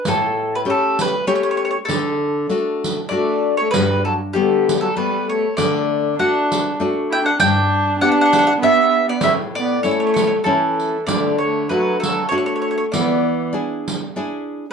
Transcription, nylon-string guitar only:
X:1
M:3/4
L:1/8
Q:"Swing" 1/4=98
K:D
V:1 name="Nylon-string guitar"
A,,2 [A,CG]2 [A,CG]2 | D,2 [A,DF]2 [A,DF]2 | G,,2 [G,A,B,]2 [G,A,B,]2 | D,2 [A,DF]2 [A,DF]2 |
G,,2 [B,DG]2 [B,DG]2 | A,,2 [A,CE]2 [A,CE]2 | D,2 [A,DF]2 [A,DF]2 | E,2 [DE^G]2 [DEG]2 |]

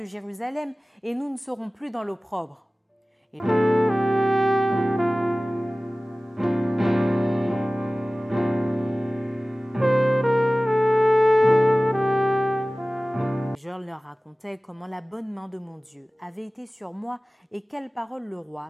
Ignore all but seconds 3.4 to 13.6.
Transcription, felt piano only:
X:1
M:4/4
L:1/16
Q:"Swing 16ths" 1/4=71
K:Bb
V:1 name="Felt piano"
[B,,G,CDF]4- [B,,G,CDF] z [B,,G,CDF]6- [B,,G,CDF] z [B,,G,CDF]2 | [B,,G,CDF]3 [B,,G,CDF]4 [B,,G,CDF]6- [B,,G,CDF] [C,G,B,DF]2- | [C,G,B,DF]4- [C,G,B,DF] z [C,G,B,DF]6- [C,G,B,DF] z [C,G,B,DF]2 |]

